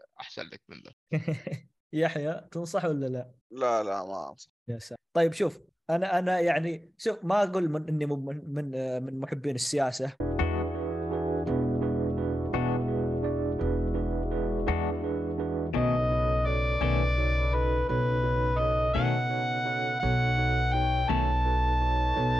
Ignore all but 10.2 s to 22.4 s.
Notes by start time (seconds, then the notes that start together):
Already playing: E1 D4 E4 F#4 G#4 B4
10.39 E2 E3 G#3 D4 F#4 G#4 B4
10.74 D4 F#4 G#4 B4
11.11 D4 F#4 G#4 B4
11.45 E1 G#3 D4 E4 F#4 G#4 B4
11.81 D4 F#4 G#4 B4
12.17 D4 F#4 G#4 B4
12.53 E1 E3 G#3 D4 F#4 G#4 B4
12.88 D4 F#4 G#4 B4
13.23 D4 F#4 G#4 D5
13.59 E1 D4 F#4 G#4 B4
13.94 D4 F#4 G#4 B4
14.31 D4 F#4 G#4 B4
14.66 E2 E3 G#3 D4 F#4 G#4 B4
15.02 D4 F#4 G#4 B4
15.38 D4 F#4 G#4 B4
15.74 B1 B2 C#3 D#3 A3 C#4 D#4 F#4 A4 B4 C#5 D#5
16.11 D#4 F#4 A4 C#5
16.46 D#4 F#4 A4 C#5 D5
16.81 B1 B2 D#3 A3 C#4 D#4 F#4 A4 B4
17.18 D#4 F#4 A4 C#5
17.54 D#4 F#4 A4 B4 D#5
17.89 B1 D#4 F#4 A4 B4 C#5
18.23 D#4 F#4 A4 C#5
18.59 D#4 F#4 A4 C#5 D#5
18.94 B2 D#3 A3 C#4 D#4 F#4 A4 C#5 F#5
19.30 D#4 F#4 A4 C#5
19.65 D#4 F#4 A4 C#5
20.00 B1 D#4 F#4 A4 B4 C#5 F#5
20.04 A4
20.38 D#4 F#4 A4 C#5
20.73 D#4 F#4 A4 C#5 G5
21.09 B1 B2 D#3 A3 C#4 D#4 F#4 A4 C#5 A5
21.46 D#4 F#4 A4 B4
21.81 D#4 F#4 A4 C#5
22.16 B1 D#4 F#4 A4 C#5